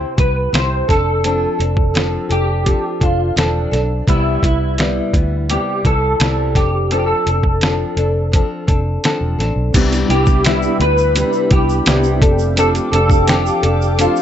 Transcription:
Already playing: nylon-string guitar C3 E4 G4, clean electric guitar C5
0.17 fingered electric bass C2, nylon-string guitar B3 E4 G4, clean electric guitar B4, kick, closed hi-hat
0.53 fingered electric bass C2, nylon-string guitar C3 E4 G4, clean electric guitar C5, snare, closed hi-hat
0.88 fingered electric bass F1, nylon-string guitar C4 D4 A4, clean electric guitar A4, kick, snare, closed hi-hat
1.24 nylon-string guitar F3 C4 D4 A4, closed hi-hat
1.59 fingered electric bass F1, nylon-string guitar C4 D4 A4, closed hi-hat
1.77 kick
1.94 nylon-string guitar F3 C4 D4 A4, snare, closed hi-hat
2.29 fingered electric bass F1, nylon-string guitar C4 D4 A4, clean electric guitar G4, closed hi-hat
2.64 nylon-string guitar F3 C4 D4 A4, kick, closed hi-hat
3.00 fingered electric bass F1, nylon-string guitar C4 D4 A4, clean electric guitar F4, kick, closed hi-hat
3.36 fingered electric bass E1, nylon-string guitar F3 C4 D4 A4, clean electric guitar D4, snare, closed hi-hat
3.71 fingered electric bass B1, nylon-string guitar C4 D4 A4, snare, closed hi-hat
4.07 fingered electric bass C2, nylon-string guitar C3 G3 B3 E4, clean electric guitar E4, kick, closed hi-hat
4.42 fingered electric bass C2, nylon-string guitar G3 B3 E4, clean electric guitar E4, kick, closed hi-hat
4.78 nylon-string guitar C3 G3 B3 E4, snare, closed hi-hat
5.13 fingered electric bass D2, nylon-string guitar G3 B3 E4, kick, closed hi-hat
5.49 nylon-string guitar C3 G3 B3 E4, clean electric guitar G4, closed hi-hat
5.84 fingered electric bass C2, nylon-string guitar G3 B3 E4, clean electric guitar A4, kick, closed hi-hat
6.20 fingered electric bass C2, nylon-string guitar C3 G3 B3 E4, snare, closed hi-hat
6.55 fingered electric bass F1, nylon-string guitar C4 D4 A4, clean electric guitar G4, kick, snare, closed hi-hat
6.91 nylon-string guitar F3 C4 D4 A4, clean electric guitar A4, closed hi-hat
6.99 clean electric guitar G4
7.06 clean electric guitar A4
7.26 fingered electric bass F1, nylon-string guitar C4 D4 A4, closed hi-hat
7.43 kick
7.61 nylon-string guitar F3 C4 D4 A4, snare, closed hi-hat
7.97 fingered electric bass F1, nylon-string guitar C4 D4 A4, closed hi-hat
8.32 nylon-string guitar F3 C4 D4 A4, kick, closed hi-hat
8.67 fingered electric bass F1, nylon-string guitar C4 D4 A4, kick, closed hi-hat
9.04 nylon-string guitar F3 C4 D4 A4, snare, closed hi-hat
9.21 fingered electric bass E1
9.38 fingered electric bass A1, nylon-string guitar C4 D4 A4, snare, closed hi-hat
9.56 fingered electric bass B1
9.73 fingered electric bass C2, nylon-string guitar C3 G3 B3 E4, tonewheel organ B3 D4 D#4 G4, analog synth pad G4 E5 G5 B5, kick, closed hi-hat, crash, shaker
9.81 tonewheel organ E4
9.92 closed hi-hat, shaker
10.09 fingered electric bass C2, nylon-string guitar G3 B3 E4, clean electric guitar G4, closed hi-hat
10.26 kick, shaker
10.44 nylon-string guitar C3 G3 B3 E4, clean electric guitar E4, snare, closed hi-hat, shaker
10.62 shaker
10.80 fingered electric bass D2, nylon-string guitar G3 B3 E4, clean electric guitar B4, closed hi-hat
10.98 shaker
11.15 nylon-string guitar C3 G3 B3 E4, tonewheel organ B3 D4 E4 G4, closed hi-hat, shaker
11.33 shaker
11.50 fingered electric bass C2, nylon-string guitar G3 B3 E4, clean electric guitar G4, kick, closed hi-hat
11.69 shaker
11.86 fingered electric bass C2, nylon-string guitar C3 G3 B3 E4, snare, closed hi-hat, shaker
12.04 shaker
12.21 fingered electric bass F1, tonewheel organ A3 C4 D4 G4, nylon-string guitar C4 D4 A4, analog synth pad A4 F5 D6, kick, closed hi-hat
12.39 shaker
12.56 nylon-string guitar F3 C4 D4 A4, clean electric guitar A4, closed hi-hat, shaker
12.75 closed hi-hat, shaker
12.91 fingered electric bass F1, nylon-string guitar C4 D4 A4, clean electric guitar A4, closed hi-hat
13.10 kick, shaker
13.27 nylon-string guitar F3 C4 D4 A4, clean electric guitar G4, snare, closed hi-hat, shaker
13.46 shaker
13.62 fingered electric bass F1, nylon-string guitar C4 D4 A4, closed hi-hat
13.82 shaker
13.97 nylon-string guitar F3 C4 D4 A4, tonewheel organ A3 C4 D4 G4, clean electric guitar F4, closed hi-hat, shaker
14.16 shaker

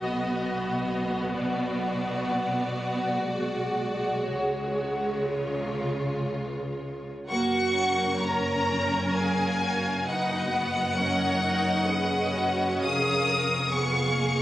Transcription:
Already playing: double bass section B1, cello section B2, viola section B3, violin section F#4 D#5
1.30 violin section F#4 D5
3.21 viola section G#3
4.24 double bass section C#2, cello section C#3, violin section C#5
5.30 violin section F4
7.29 double bass section F#1, cello section F#2, viola section A#3 F#4, violin section A#4 F#5 C#6
7.75 viola section C#4
8.20 viola section A#4, violin section C#5 A#5
9.15 violin section G#4 F5 G#5
9.60 violin section F#4
10.06 double bass section F#1, cello section F#2, viola section D#4 B4, violin section F#4 D#5 F#5
10.52 viola section B3
10.96 viola section C#4 A#4, violin section C#5 D#5
11.41 viola section D#4
11.87 viola section C#4 G#4, violin section B4
12.35 viola section F#4
12.82 double bass section F1, cello section F2, viola section G#4, violin section A#4 F5 D#6
13.29 viola section A#4
13.71 viola section B3 G#4, violin section G#4 F5 C#6
14.16 viola section A#3

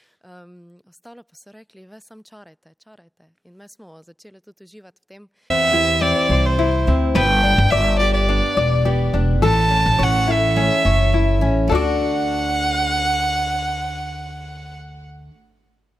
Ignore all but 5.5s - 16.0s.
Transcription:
Already playing: upright bass E2, steel-string acoustic guitar E3 C4 E4, ukulele C4 G4 C5, violin E5
5.72 ukulele E4, steel-string acoustic guitar G4
6.00 steel-string acoustic guitar C4, ukulele C4, violin D5
6.29 upright bass C2, steel-string acoustic guitar E4, ukulele C5
6.46 violin C5
6.59 steel-string acoustic guitar C4, ukulele E4
6.87 upright bass D2, ukulele C4, steel-string acoustic guitar E4
7.15 upright bass G1, steel-string acoustic guitar B3, ukulele B4, violin G5
7.43 steel-string acoustic guitar B3, ukulele D4
7.58 upright bass G1
7.71 upright bass G1, steel-string acoustic guitar D4, ukulele D5, violin E5
7.99 ukulele G4, steel-string acoustic guitar G4, violin D5
8.14 violin D5
8.29 steel-string acoustic guitar B3, ukulele D4
8.57 upright bass E1, steel-string acoustic guitar D4, ukulele D5
8.85 steel-string acoustic guitar B3, ukulele G4
9.13 upright bass E1, ukulele D4, steel-string acoustic guitar D4
9.42 upright bass A1, steel-string acoustic guitar E3, ukulele A4, violin A5
9.70 steel-string acoustic guitar A3, ukulele C#4
9.86 upright bass A1
9.99 upright bass A1, steel-string acoustic guitar C#4, ukulele C#5
10.04 violin F#5
10.27 ukulele E4, steel-string acoustic guitar A4
10.32 violin E5
10.56 steel-string acoustic guitar A3, ukulele C#4
10.85 upright bass F#1, steel-string acoustic guitar C#4, ukulele C#5
11.12 steel-string acoustic guitar A3, ukulele E4
11.41 upright bass A1, steel-string acoustic guitar C#4, ukulele C#4
11.68 upright bass D2, steel-string acoustic guitar A3 D4, ukulele A4
11.72 ukulele D4 F#4 D5, steel-string acoustic guitar F#4, violin F#5

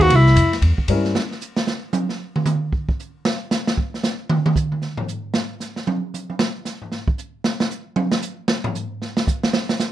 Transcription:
Already playing: upright piano F3 A#3 D#4 G#4 B4
0.01 tenor saxophone F#4, ride
0.10 upright bass C2, ride
0.15 tenor saxophone E4
0.26 snare
0.36 upright bass F2, hi-hat pedal, ride
0.53 snare, ride
0.62 upright bass E2, ride
0.78 muted upright bass stroke, kick
0.88 upright bass G2, upright piano G3 C4 C#4 E4 A#4, hi-hat pedal, ride
1.04 snare
1.15 snare
1.31 snare
1.41 hi-hat pedal
1.56 snare
1.67 snare
1.93 hi-hat pedal, high tom
2.09 snare
2.36 mid tom
2.46 hi-hat pedal, mid tom
2.73 kick
2.89 kick
3.00 hi-hat pedal
3.25 snare
3.51 snare, hi-hat pedal
3.67 snare
3.78 kick
3.94 snare
4.03 snare, hi-hat pedal
4.29 mid tom
4.46 mid tom
4.56 kick, hi-hat pedal
4.72 mid tom
4.82 snare
4.97 floor tom
5.08 hi-hat pedal
5.34 snare
5.60 snare, hi-hat pedal
5.76 snare
5.87 high tom
6.14 hi-hat pedal, high tom
6.30 high tom
6.39 snare
6.65 snare, hi-hat pedal
6.82 floor tom
6.92 snare
7.08 kick
7.18 hi-hat pedal
7.44 snare
7.60 snare
7.71 hi-hat pedal
7.96 high tom
8.12 snare
8.22 hi-hat pedal
8.48 snare
8.64 floor tom
8.75 hi-hat pedal
9.02 snare
9.17 snare
9.27 kick, hi-hat pedal
9.43 snare
9.53 snare
9.69 snare
9.80 snare, hi-hat pedal

